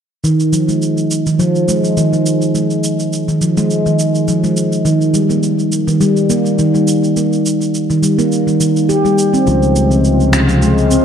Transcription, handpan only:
0.24 D#3
0.53 F3
0.69 G#3
1.27 D#3
1.39 F3
1.68 G#3
1.97 D#3
2.13 F3
2.55 G#3
3.28 D#3
3.42 F3
3.57 G#3
3.86 D#3
4.28 F3
4.44 G#3
4.85 D#3
5.14 G3
5.30 A#3
5.87 D#3
6.01 G3
6.30 A#3
6.59 D#3
6.75 G3
7.17 A#3
7.90 D#3
8.03 G3
8.19 A#3
8.47 D#3
8.60 D#3
8.89 G4
9.05 G3
9.34 C4
9.47 F3
9.76 G#3
9.91 C4
10.49 F3
10.62 G#3
10.91 C4

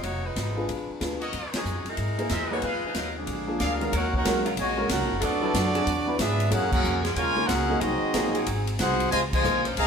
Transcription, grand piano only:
0.56 D4 F4 G#4 B4
1.00 D4 F4 G#4 B4
2.18 A#3 D#4 G#4 C5
2.51 A#3 D#4 G#4 B4
3.47 A#3 D4 F4 G#4
3.80 D#3 G#3 C#4 F#4 A#4
4.24 G#3 C#4 F#4 A#4
4.77 G#3 C#4 F#4 A#4
5.41 F#3 B3 E4 A4
6.06 F#3 B3 E4 B4
6.50 A#3 D#4 G#4 C#5
7.36 A#3 D#4 G#4 C#5
7.69 A#3 D#4 G#4 D#5
8.13 A#3 D#4 G#4 C5
9.43 A#3 D#4 G#4 C5

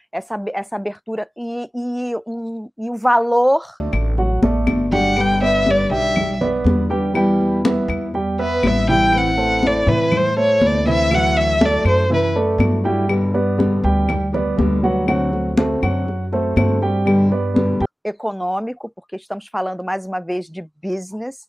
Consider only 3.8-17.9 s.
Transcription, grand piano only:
Already playing: A3 A4 D5
4.18 F#3 F#4 F#5
4.42 A3 A4 D5
4.92 G3 G4 G5
5.41 B3 B4 D5
5.91 G3 G4 G5
6.41 B3 B4 D5
6.90 G3 G4 G5
7.15 G3 G4 G5
7.65 B3 B4 E5
8.14 G3 G4 G5
8.39 B3 B4 E5
8.88 E3 E4 E5
9.37 A3 A4 C5
9.86 E3 E4 E5
10.36 A3 A4 C5
10.86 E3 E4 E5
11.11 E3 E4 E5
11.61 A3 A4 D5
12.10 E3 E4 E5
12.35 A3 A4 D5
12.84 G3 G4 G5
13.34 B3 B4 D5
13.84 G3 G4 G5
14.33 B3 B4 D5
14.83 F#3 F#4 F#5
15.08 F#3 F#4 F#5
15.57 A3 A4 C5
15.83 F#3 F#4 F#5
16.33 A3 A4 C5
16.58 A3 A4 C5
16.82 G3 G4 G5
17.31 B3 B4 D5
17.81 G3 G4 G5

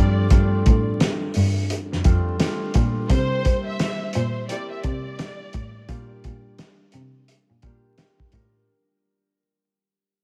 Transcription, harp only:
Already playing: G3 A3 C4 D4 F4
0.30 G3 A3 C4 D4 F4
2.04 G3 A3 C4 D4 F4
2.38 G3 A3 C4 D4 F4
2.74 G3 A3 C4 D4 F4
3.10 G3 A#3 C4 E4 G4
4.48 G3 A#3 C4 E4 G4
5.88 G3 A#3 D4 F4 G4
7.63 G3 A#3 D4 F4 G4
7.98 G3 A#3 D4 F4 G4
8.32 G3 D4 F4 G4 A#4

